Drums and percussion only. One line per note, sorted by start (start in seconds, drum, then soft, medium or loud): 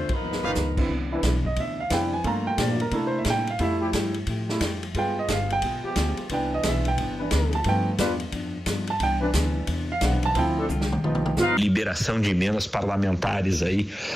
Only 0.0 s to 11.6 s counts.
0.09 kick medium
0.09 ride medium
0.32 snare medium
0.44 floor tom medium
0.55 snare medium
0.55 hi-hat pedal medium
0.77 kick medium
0.77 crash medium
0.89 kick soft
1.23 kick soft
1.23 snare medium
1.23 hi-hat pedal medium
1.23 ride medium
1.45 kick soft
1.56 kick soft
1.56 ride medium
1.90 kick soft
1.90 snare medium
1.90 hi-hat pedal medium
1.90 ride medium
2.24 kick soft
2.24 ride medium
2.58 kick soft
2.58 snare medium
2.58 hi-hat pedal medium
2.58 ride medium
2.80 ride soft
2.91 kick soft
2.91 ride medium
3.25 kick soft
3.25 snare medium
3.25 hi-hat pedal medium
3.25 ride medium
3.47 ride soft
3.59 kick soft
3.59 ride medium
3.93 kick soft
3.93 snare medium
3.93 hi-hat pedal medium
3.93 ride medium
4.14 ride soft
4.27 kick soft
4.27 ride medium
4.49 snare medium
4.61 kick soft
4.61 snare medium
4.61 hi-hat pedal medium
4.61 ride medium
4.83 ride soft
4.94 kick soft
4.94 ride medium
5.28 kick soft
5.28 snare medium
5.28 hi-hat pedal medium
5.28 ride medium
5.50 ride soft
5.62 kick soft
5.62 ride medium
5.96 kick soft
5.96 snare medium
5.96 hi-hat pedal medium
5.96 ride medium
6.17 ride soft
6.29 kick soft
6.29 ride medium
6.63 kick soft
6.63 snare medium
6.63 hi-hat pedal medium
6.63 ride medium
6.85 ride soft
6.98 kick soft
6.98 ride medium
7.31 kick soft
7.31 snare medium
7.31 hi-hat pedal medium
7.31 ride medium
7.53 ride soft
7.64 kick soft
7.64 ride medium
7.98 kick soft
7.98 snare medium
7.98 hi-hat pedal medium
7.98 ride medium
8.20 ride soft
8.32 kick soft
8.32 ride medium
8.66 kick soft
8.66 snare medium
8.66 hi-hat pedal medium
8.66 ride medium
8.87 ride medium
9.00 kick soft
9.00 ride medium
9.33 kick soft
9.33 snare medium
9.33 hi-hat pedal medium
9.33 ride medium
9.67 kick soft
9.67 ride medium
10.01 kick soft
10.01 snare medium
10.01 hi-hat pedal medium
10.01 ride medium
10.23 ride soft
10.35 kick soft
10.35 ride medium
10.69 hi-hat pedal medium
10.81 snare medium
10.92 mid tom medium
11.04 mid tom medium
11.15 mid tom medium
11.26 mid tom medium
11.37 snare medium
11.37 hi-hat pedal medium